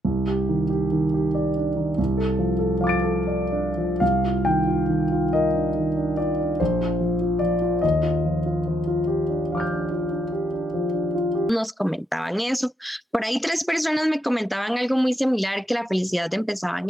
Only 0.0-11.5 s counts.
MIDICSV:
0, 0, Header, 1, 2, 480
1, 0, Start_track
1, 0, Key_signature, -3, "minor"
1, 0, Tempo, 888889
1, 28, Time_signature, 9, 3, 24, 8
1, 507, Tempo, 832178
1, 1467, Tempo, 927357
1, 2427, Tempo, 860832
1, 3387, Tempo, 826446
1, 6474, End_track
2, 0, Start_track
2, 0, Title_t, "Grand piano"
2, 0, Program_c, 0, 0
2, 25, Note_on_c, 0, 36, 34
2, 130, Control_c, 0, 64, 127
2, 147, Note_on_c, 0, 67, 27
2, 264, Note_on_c, 0, 51, 28
2, 340, Note_off_c, 0, 67, 0
2, 377, Note_on_c, 0, 67, 28
2, 457, Note_off_c, 0, 51, 0
2, 495, Note_on_c, 0, 51, 28
2, 577, Note_off_c, 0, 67, 0
2, 623, Note_on_c, 0, 67, 30
2, 700, Note_off_c, 0, 51, 0
2, 741, Note_on_c, 0, 74, 33
2, 822, Note_off_c, 0, 67, 0
2, 869, Note_on_c, 0, 62, 31
2, 939, Note_off_c, 0, 74, 0
2, 981, Note_on_c, 0, 51, 30
2, 1060, Note_off_c, 0, 62, 0
2, 1085, Note_off_c, 0, 36, 0
2, 1104, Note_off_c, 0, 51, 0
2, 1110, Note_on_c, 0, 36, 39
2, 1121, Control_c, 0, 64, 0
2, 1219, Note_on_c, 0, 69, 34
2, 1226, Control_c, 0, 64, 127
2, 1343, Note_on_c, 0, 53, 37
2, 1414, Note_off_c, 0, 69, 0
2, 1458, Note_on_c, 0, 69, 39
2, 1532, Note_off_c, 0, 53, 0
2, 1572, Note_on_c, 0, 53, 35
2, 1573, Note_on_c, 0, 77, 32
2, 1589, Note_on_c, 0, 86, 31
2, 1605, Note_on_c, 0, 93, 31
2, 1616, Note_on_c, 0, 98, 33
2, 1644, Note_off_c, 0, 69, 0
2, 1686, Note_on_c, 0, 69, 42
2, 1764, Note_off_c, 0, 53, 0
2, 1813, Note_on_c, 0, 74, 38
2, 1890, Note_off_c, 0, 69, 0
2, 1943, Note_on_c, 0, 62, 39
2, 2023, Note_off_c, 0, 74, 0
2, 2075, Note_on_c, 0, 53, 33
2, 2147, Note_off_c, 0, 62, 0
2, 2173, Note_off_c, 0, 77, 0
2, 2176, Note_off_c, 0, 36, 0
2, 2181, Note_off_c, 0, 86, 0
2, 2189, Note_off_c, 0, 93, 0
2, 2191, Note_on_c, 0, 77, 56
2, 2195, Note_off_c, 0, 98, 0
2, 2196, Note_off_c, 0, 53, 0
2, 2197, Note_on_c, 0, 36, 34
2, 2207, Control_c, 0, 64, 0
2, 2307, Control_c, 0, 64, 127
2, 2315, Note_on_c, 0, 65, 26
2, 2422, Note_on_c, 0, 79, 58
2, 2424, Note_off_c, 0, 77, 0
2, 2428, Note_on_c, 0, 51, 26
2, 2502, Note_off_c, 0, 65, 0
2, 2548, Note_on_c, 0, 65, 27
2, 2622, Note_off_c, 0, 51, 0
2, 2667, Note_on_c, 0, 51, 27
2, 2741, Note_off_c, 0, 65, 0
2, 2795, Note_on_c, 0, 65, 28
2, 2860, Note_off_c, 0, 51, 0
2, 2906, Note_off_c, 0, 79, 0
2, 2913, Note_on_c, 0, 75, 55
2, 2920, Note_on_c, 0, 70, 30
2, 2984, Note_off_c, 0, 65, 0
2, 3033, Note_on_c, 0, 62, 29
2, 3106, Note_off_c, 0, 70, 0
2, 3158, Note_on_c, 0, 51, 26
2, 3223, Note_off_c, 0, 62, 0
2, 3268, Note_on_c, 0, 62, 27
2, 3345, Note_off_c, 0, 51, 0
2, 3383, Note_on_c, 0, 74, 50
2, 3388, Note_on_c, 0, 65, 27
2, 3390, Note_off_c, 0, 75, 0
2, 3461, Note_off_c, 0, 62, 0
2, 3514, Note_on_c, 0, 62, 27
2, 3584, Note_off_c, 0, 65, 0
2, 3609, Note_off_c, 0, 36, 0
2, 3629, Note_off_c, 0, 74, 0
2, 3630, Note_on_c, 0, 72, 48
2, 3634, Note_off_c, 0, 62, 0
2, 3635, Note_on_c, 0, 34, 37
2, 3643, Control_c, 0, 64, 0
2, 3745, Control_c, 0, 64, 127
2, 3754, Note_on_c, 0, 65, 27
2, 3867, Note_on_c, 0, 53, 29
2, 3941, Note_off_c, 0, 65, 0
2, 3989, Note_on_c, 0, 65, 27
2, 4057, Note_off_c, 0, 53, 0
2, 4091, Note_on_c, 0, 74, 53
2, 4099, Note_on_c, 0, 53, 29
2, 4104, Note_off_c, 0, 72, 0
2, 4178, Note_off_c, 0, 65, 0
2, 4221, Note_on_c, 0, 65, 29
2, 4295, Note_off_c, 0, 53, 0
2, 4327, Note_off_c, 0, 34, 0
2, 4337, Note_on_c, 0, 75, 55
2, 4339, Note_off_c, 0, 74, 0
2, 4345, Note_off_c, 0, 65, 0
2, 4345, Note_on_c, 0, 39, 35
2, 4356, Control_c, 0, 64, 0
2, 4446, Control_c, 0, 64, 127
2, 4461, Note_on_c, 0, 65, 27
2, 4590, Note_on_c, 0, 53, 28
2, 4659, Note_off_c, 0, 65, 0
2, 4712, Note_on_c, 0, 65, 30
2, 4784, Note_off_c, 0, 53, 0
2, 4837, Note_on_c, 0, 53, 27
2, 4905, Note_off_c, 0, 65, 0
2, 4951, Note_on_c, 0, 65, 30
2, 5029, Note_off_c, 0, 53, 0
2, 5067, Note_on_c, 0, 67, 33
2, 5148, Note_off_c, 0, 65, 0
2, 5197, Note_on_c, 0, 62, 30
2, 5267, Note_off_c, 0, 67, 0
2, 5327, Note_on_c, 0, 53, 27
2, 5327, Note_on_c, 0, 77, 23
2, 5343, Note_on_c, 0, 86, 22
2, 5357, Note_on_c, 0, 89, 24
2, 5373, Note_on_c, 0, 91, 22
2, 5392, Note_off_c, 0, 62, 0
2, 5443, Note_on_c, 0, 62, 28
2, 5515, Note_off_c, 0, 53, 0
2, 5557, Note_on_c, 0, 65, 29
2, 5631, Note_off_c, 0, 62, 0
2, 5675, Note_on_c, 0, 62, 29
2, 5746, Note_off_c, 0, 65, 0
2, 5793, Note_on_c, 0, 67, 31
2, 5864, Note_off_c, 0, 62, 0
2, 5914, Note_on_c, 0, 62, 29
2, 5982, Note_off_c, 0, 67, 0
2, 6035, Note_on_c, 0, 53, 31
2, 6103, Note_off_c, 0, 62, 0
2, 6149, Note_on_c, 0, 62, 28
2, 6223, Note_off_c, 0, 53, 0
2, 6263, Note_off_c, 0, 75, 0
2, 6274, Note_on_c, 0, 65, 34
2, 6340, Note_off_c, 0, 62, 0
2, 6389, Note_on_c, 0, 67, 32
2, 6462, Note_off_c, 0, 65, 0
2, 6474, Note_off_c, 0, 39, 0
2, 6474, Note_off_c, 0, 67, 0
2, 6474, Note_off_c, 0, 77, 0
2, 6474, Note_off_c, 0, 86, 0
2, 6474, Note_off_c, 0, 89, 0
2, 6474, Note_off_c, 0, 91, 0
2, 6474, End_track
0, 0, End_of_file